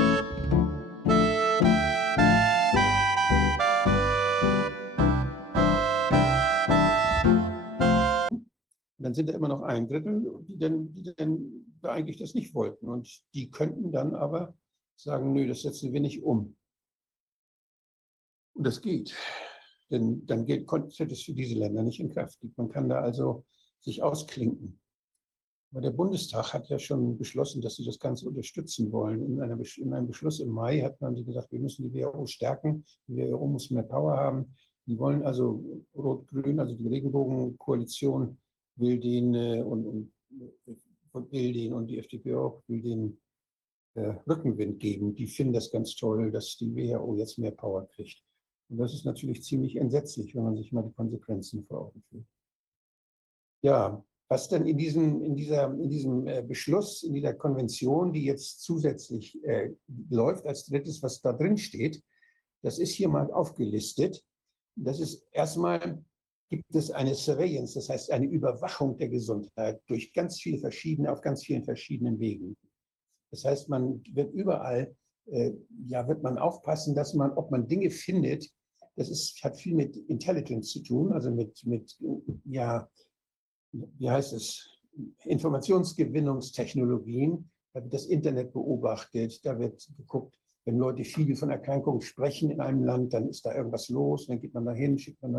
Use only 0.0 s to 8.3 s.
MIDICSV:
0, 0, Header, 1, 5, 480
1, 0, Start_track
1, 0, Key_signature, 0, "major"
1, 0, Tempo, 560748
1, 431, Time_signature, 4, 2, 24, 8
1, 7095, End_track
2, 0, Start_track
2, 0, Title_t, "Bandoneon"
2, 0, Program_c, 0, 23
2, 0, Note_on_c, 0, 69, 70
2, 0, Note_on_c, 0, 73, 94
2, 166, Note_off_c, 0, 73, 0
2, 168, Note_off_c, 0, 69, 0
2, 930, Note_on_c, 0, 69, 72
2, 943, Note_on_c, 0, 76, 92
2, 1360, Note_off_c, 0, 69, 0
2, 1367, Note_off_c, 0, 76, 0
2, 1404, Note_on_c, 0, 76, 84
2, 1409, Note_on_c, 0, 79, 99
2, 1837, Note_off_c, 0, 76, 0
2, 1839, Note_off_c, 0, 79, 0
2, 1866, Note_on_c, 0, 77, 87
2, 1870, Note_on_c, 0, 81, 113
2, 2308, Note_off_c, 0, 77, 0
2, 2357, Note_off_c, 0, 81, 0
2, 2362, Note_on_c, 0, 83, 109
2, 2366, Note_on_c, 0, 79, 90
2, 2688, Note_off_c, 0, 79, 0
2, 2693, Note_off_c, 0, 83, 0
2, 2706, Note_on_c, 0, 83, 94
2, 2713, Note_on_c, 0, 79, 79
2, 3037, Note_off_c, 0, 83, 0
2, 3041, Note_off_c, 0, 79, 0
2, 3075, Note_on_c, 0, 74, 70
2, 3078, Note_on_c, 0, 77, 96
2, 3289, Note_off_c, 0, 74, 0
2, 3293, Note_off_c, 0, 77, 0
2, 3302, Note_on_c, 0, 74, 85
2, 3311, Note_on_c, 0, 71, 67
2, 3997, Note_off_c, 0, 74, 0
2, 4002, Note_off_c, 0, 71, 0
2, 4764, Note_on_c, 0, 76, 84
2, 4771, Note_on_c, 0, 72, 68
2, 5210, Note_off_c, 0, 76, 0
2, 5213, Note_off_c, 0, 72, 0
2, 5241, Note_on_c, 0, 76, 79
2, 5248, Note_on_c, 0, 79, 98
2, 5689, Note_off_c, 0, 76, 0
2, 5693, Note_off_c, 0, 79, 0
2, 5737, Note_on_c, 0, 76, 81
2, 5738, Note_on_c, 0, 81, 96
2, 6175, Note_off_c, 0, 76, 0
2, 6175, Note_off_c, 0, 81, 0
2, 6681, Note_on_c, 0, 77, 86
2, 6685, Note_on_c, 0, 72, 64
2, 7095, Note_off_c, 0, 72, 0
2, 7095, Note_off_c, 0, 77, 0
2, 7095, End_track
3, 0, Start_track
3, 0, Title_t, "Bandoneon"
3, 0, Program_c, 1, 23
3, 4257, Note_on_c, 1, 60, 84
3, 4261, Note_on_c, 1, 62, 74
3, 4262, Note_on_c, 1, 64, 87
3, 4467, Note_off_c, 1, 60, 0
3, 4468, Note_off_c, 1, 62, 0
3, 4469, Note_off_c, 1, 64, 0
3, 4739, Note_on_c, 1, 60, 54
3, 4743, Note_on_c, 1, 62, 56
3, 4744, Note_on_c, 1, 64, 66
3, 4950, Note_off_c, 1, 60, 0
3, 4953, Note_off_c, 1, 62, 0
3, 4953, Note_off_c, 1, 64, 0
3, 5226, Note_on_c, 1, 60, 78
3, 5229, Note_on_c, 1, 62, 78
3, 5230, Note_on_c, 1, 64, 90
3, 5435, Note_off_c, 1, 60, 0
3, 5437, Note_off_c, 1, 62, 0
3, 5437, Note_off_c, 1, 64, 0
3, 5718, Note_on_c, 1, 60, 63
3, 5722, Note_on_c, 1, 62, 56
3, 5723, Note_on_c, 1, 64, 68
3, 5922, Note_off_c, 1, 60, 0
3, 5924, Note_off_c, 1, 62, 0
3, 5924, Note_off_c, 1, 64, 0
3, 6190, Note_on_c, 1, 57, 87
3, 6195, Note_on_c, 1, 60, 76
3, 6195, Note_on_c, 1, 65, 86
3, 6394, Note_off_c, 1, 57, 0
3, 6397, Note_off_c, 1, 60, 0
3, 6397, Note_off_c, 1, 65, 0
3, 6675, Note_on_c, 1, 57, 60
3, 6677, Note_on_c, 1, 60, 53
3, 6680, Note_on_c, 1, 65, 60
3, 6876, Note_off_c, 1, 57, 0
3, 6877, Note_off_c, 1, 60, 0
3, 6879, Note_off_c, 1, 65, 0
3, 7095, End_track
4, 0, Start_track
4, 0, Title_t, "Nylon-string guitar"
4, 0, Program_c, 2, 24
4, 0, Note_on_c, 2, 52, 81
4, 0, Note_on_c, 2, 57, 86
4, 0, Note_on_c, 2, 61, 90
4, 0, Note_on_c, 2, 64, 82
4, 106, Note_off_c, 2, 57, 0
4, 107, Note_off_c, 2, 52, 0
4, 110, Note_off_c, 2, 61, 0
4, 111, Note_off_c, 2, 64, 0
4, 431, Note_on_c, 2, 50, 86
4, 435, Note_on_c, 2, 57, 82
4, 436, Note_on_c, 2, 53, 77
4, 442, Note_on_c, 2, 64, 87
4, 443, Note_on_c, 2, 62, 84
4, 508, Note_off_c, 2, 50, 0
4, 510, Note_off_c, 2, 53, 0
4, 510, Note_off_c, 2, 57, 0
4, 513, Note_off_c, 2, 64, 0
4, 514, Note_off_c, 2, 62, 0
4, 896, Note_on_c, 2, 50, 77
4, 902, Note_on_c, 2, 53, 69
4, 903, Note_on_c, 2, 57, 69
4, 905, Note_on_c, 2, 62, 75
4, 912, Note_on_c, 2, 64, 76
4, 1044, Note_off_c, 2, 50, 0
4, 1047, Note_off_c, 2, 53, 0
4, 1048, Note_off_c, 2, 57, 0
4, 1049, Note_off_c, 2, 62, 0
4, 1052, Note_off_c, 2, 64, 0
4, 1367, Note_on_c, 2, 53, 88
4, 1370, Note_on_c, 2, 50, 77
4, 1373, Note_on_c, 2, 57, 92
4, 1375, Note_on_c, 2, 62, 92
4, 1379, Note_on_c, 2, 64, 100
4, 1450, Note_off_c, 2, 53, 0
4, 1451, Note_off_c, 2, 50, 0
4, 1453, Note_off_c, 2, 57, 0
4, 1454, Note_off_c, 2, 62, 0
4, 1456, Note_off_c, 2, 64, 0
4, 1850, Note_on_c, 2, 50, 83
4, 1858, Note_on_c, 2, 53, 71
4, 1860, Note_on_c, 2, 57, 75
4, 1862, Note_on_c, 2, 62, 92
4, 1863, Note_on_c, 2, 64, 80
4, 1999, Note_off_c, 2, 50, 0
4, 2003, Note_off_c, 2, 53, 0
4, 2004, Note_off_c, 2, 57, 0
4, 2005, Note_off_c, 2, 62, 0
4, 2005, Note_off_c, 2, 64, 0
4, 2330, Note_on_c, 2, 47, 78
4, 2330, Note_on_c, 2, 50, 78
4, 2334, Note_on_c, 2, 59, 96
4, 2336, Note_on_c, 2, 55, 86
4, 2343, Note_on_c, 2, 67, 100
4, 2411, Note_off_c, 2, 47, 0
4, 2411, Note_off_c, 2, 50, 0
4, 2413, Note_off_c, 2, 59, 0
4, 2414, Note_off_c, 2, 55, 0
4, 2418, Note_off_c, 2, 67, 0
4, 2821, Note_on_c, 2, 47, 73
4, 2824, Note_on_c, 2, 50, 75
4, 2825, Note_on_c, 2, 55, 80
4, 2828, Note_on_c, 2, 59, 82
4, 2835, Note_on_c, 2, 67, 79
4, 2965, Note_off_c, 2, 47, 0
4, 2966, Note_off_c, 2, 50, 0
4, 2967, Note_off_c, 2, 55, 0
4, 2968, Note_off_c, 2, 59, 0
4, 2971, Note_off_c, 2, 67, 0
4, 3295, Note_on_c, 2, 47, 78
4, 3300, Note_on_c, 2, 55, 92
4, 3301, Note_on_c, 2, 50, 84
4, 3304, Note_on_c, 2, 59, 89
4, 3305, Note_on_c, 2, 67, 96
4, 3375, Note_off_c, 2, 47, 0
4, 3377, Note_off_c, 2, 55, 0
4, 3378, Note_off_c, 2, 50, 0
4, 3379, Note_off_c, 2, 59, 0
4, 3380, Note_off_c, 2, 67, 0
4, 3781, Note_on_c, 2, 47, 71
4, 3784, Note_on_c, 2, 50, 62
4, 3785, Note_on_c, 2, 55, 74
4, 3789, Note_on_c, 2, 67, 76
4, 3791, Note_on_c, 2, 59, 78
4, 3932, Note_off_c, 2, 47, 0
4, 3933, Note_off_c, 2, 50, 0
4, 3934, Note_off_c, 2, 55, 0
4, 3936, Note_off_c, 2, 67, 0
4, 3937, Note_off_c, 2, 59, 0
4, 4265, Note_on_c, 2, 52, 73
4, 4266, Note_on_c, 2, 48, 86
4, 4271, Note_on_c, 2, 62, 89
4, 4275, Note_on_c, 2, 55, 73
4, 4276, Note_on_c, 2, 64, 100
4, 4345, Note_off_c, 2, 52, 0
4, 4346, Note_off_c, 2, 48, 0
4, 4349, Note_off_c, 2, 62, 0
4, 4351, Note_off_c, 2, 55, 0
4, 4351, Note_off_c, 2, 64, 0
4, 4756, Note_on_c, 2, 48, 73
4, 4761, Note_on_c, 2, 52, 72
4, 4761, Note_on_c, 2, 55, 65
4, 4765, Note_on_c, 2, 62, 70
4, 4767, Note_on_c, 2, 64, 72
4, 4902, Note_off_c, 2, 48, 0
4, 4905, Note_off_c, 2, 52, 0
4, 4905, Note_off_c, 2, 55, 0
4, 4907, Note_off_c, 2, 62, 0
4, 4908, Note_off_c, 2, 64, 0
4, 5231, Note_on_c, 2, 48, 82
4, 5239, Note_on_c, 2, 52, 86
4, 5239, Note_on_c, 2, 55, 80
4, 5240, Note_on_c, 2, 64, 101
4, 5242, Note_on_c, 2, 62, 94
4, 5312, Note_off_c, 2, 48, 0
4, 5316, Note_off_c, 2, 52, 0
4, 5316, Note_off_c, 2, 55, 0
4, 5317, Note_off_c, 2, 64, 0
4, 5318, Note_off_c, 2, 62, 0
4, 5716, Note_on_c, 2, 52, 72
4, 5717, Note_on_c, 2, 48, 77
4, 5726, Note_on_c, 2, 55, 75
4, 5729, Note_on_c, 2, 62, 75
4, 5731, Note_on_c, 2, 64, 80
4, 5865, Note_off_c, 2, 48, 0
4, 5865, Note_off_c, 2, 52, 0
4, 5870, Note_off_c, 2, 55, 0
4, 5871, Note_off_c, 2, 62, 0
4, 5873, Note_off_c, 2, 64, 0
4, 6195, Note_on_c, 2, 48, 77
4, 6197, Note_on_c, 2, 57, 96
4, 6202, Note_on_c, 2, 53, 79
4, 6203, Note_on_c, 2, 60, 87
4, 6209, Note_on_c, 2, 65, 88
4, 6274, Note_off_c, 2, 48, 0
4, 6275, Note_off_c, 2, 57, 0
4, 6277, Note_off_c, 2, 53, 0
4, 6278, Note_off_c, 2, 60, 0
4, 6281, Note_off_c, 2, 65, 0
4, 6668, Note_on_c, 2, 48, 75
4, 6675, Note_on_c, 2, 57, 74
4, 6676, Note_on_c, 2, 53, 68
4, 6678, Note_on_c, 2, 60, 83
4, 6682, Note_on_c, 2, 65, 74
4, 6817, Note_off_c, 2, 48, 0
4, 6820, Note_off_c, 2, 57, 0
4, 6821, Note_off_c, 2, 53, 0
4, 6822, Note_off_c, 2, 60, 0
4, 6824, Note_off_c, 2, 65, 0
4, 7095, End_track
5, 0, Start_track
5, 0, Title_t, "Upright bass"
5, 0, Program_c, 3, 32
5, 0, Note_on_c, 3, 28, 69
5, 157, Note_off_c, 3, 28, 0
5, 261, Note_on_c, 3, 35, 51
5, 314, Note_off_c, 3, 35, 0
5, 319, Note_on_c, 3, 36, 74
5, 369, Note_off_c, 3, 36, 0
5, 374, Note_on_c, 3, 37, 85
5, 433, Note_off_c, 3, 37, 0
5, 437, Note_on_c, 3, 38, 92
5, 634, Note_off_c, 3, 38, 0
5, 908, Note_on_c, 3, 33, 73
5, 1105, Note_off_c, 3, 33, 0
5, 1386, Note_on_c, 3, 38, 111
5, 1583, Note_off_c, 3, 38, 0
5, 1857, Note_on_c, 3, 33, 70
5, 2058, Note_off_c, 3, 33, 0
5, 2346, Note_on_c, 3, 31, 96
5, 2544, Note_off_c, 3, 31, 0
5, 2819, Note_on_c, 3, 38, 78
5, 3020, Note_off_c, 3, 38, 0
5, 3302, Note_on_c, 3, 31, 99
5, 3504, Note_off_c, 3, 31, 0
5, 3780, Note_on_c, 3, 38, 69
5, 3988, Note_off_c, 3, 38, 0
5, 4266, Note_on_c, 3, 36, 92
5, 4471, Note_off_c, 3, 36, 0
5, 4750, Note_on_c, 3, 31, 73
5, 4956, Note_off_c, 3, 31, 0
5, 5226, Note_on_c, 3, 36, 101
5, 5435, Note_off_c, 3, 36, 0
5, 5718, Note_on_c, 3, 31, 69
5, 5922, Note_off_c, 3, 31, 0
5, 6029, Note_on_c, 3, 38, 56
5, 6080, Note_off_c, 3, 38, 0
5, 6085, Note_on_c, 3, 39, 75
5, 6128, Note_off_c, 3, 39, 0
5, 6133, Note_on_c, 3, 40, 81
5, 6190, Note_off_c, 3, 40, 0
5, 6195, Note_on_c, 3, 41, 96
5, 6397, Note_off_c, 3, 41, 0
5, 6672, Note_on_c, 3, 36, 69
5, 6875, Note_off_c, 3, 36, 0
5, 7095, End_track
0, 0, End_of_file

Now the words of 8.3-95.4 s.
Und dann sind da immer noch ein Drittel, die dann, die dann eigentlich das nicht wollten. Und die könnten dann aber sagen, nö, das setzen wir nicht um. Und das geht. Denn dann geht, tritt es für diese Länder nicht in Kraft. Man kann da also sich ausklinken. Aber der Bundestag hat ja schon beschlossen, dass sie das Ganze unterstützen wollen. In, einer, in einem Beschluss im Mai hat man gesagt, wir müssen die WHO stärken. Die WHO muss mehr Power haben. Die wollen also Rot-Grün, also die Regenbogenkoalition will den äh, und, und, will den und die FDP auch will den äh, Rückenwind geben. Die finden das ganz toll, dass die WHO jetzt mehr Power kriegt. Und das ist natürlich ziemlich entsetzlich, wenn man sich mal die Konsequenzen vor Augen führt. Ja, was denn in diesem, in dieser, in diesem äh, Beschluss, in dieser Konvention, die jetzt zusätzlich äh, läuft als drittes, was da drin steht, das ist hier mal aufgelistet. Das ist erstmal gibt es eine Surveillance, das heißt eine Überwachung der Gesundheit durch ganz viele verschiedene, auf ganz vielen verschiedenen Wegen. Das heißt, man wird überall, äh, ja, wird man aufpassen, dass man, ob man Dinge findet, das ist, hat viel mit Intelligence zu tun, also mit, mit, ja, wie heißt es, Informationsgewinnungstechnologien. Da wird das Internet beobachtet, da wird geguckt, wenn Leute viel von Erkrankungen sprechen in einem Land, dann ist da irgendwas los, dann geht man da hin, schickt man da